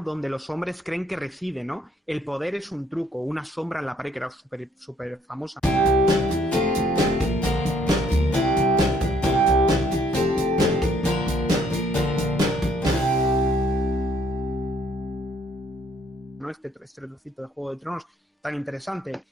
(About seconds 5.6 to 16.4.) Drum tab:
HH |xxxxxxxx|xxxxxxxx|xxxxxxxx|xxxxxxxx|
SD |--o---o-|--o---o-|--o---o-|--o---o-|
BD |o------o|-------o|o------o|-------o|

HH |o-------|--------|
SD |o-------|--------|
BD |--------|--------|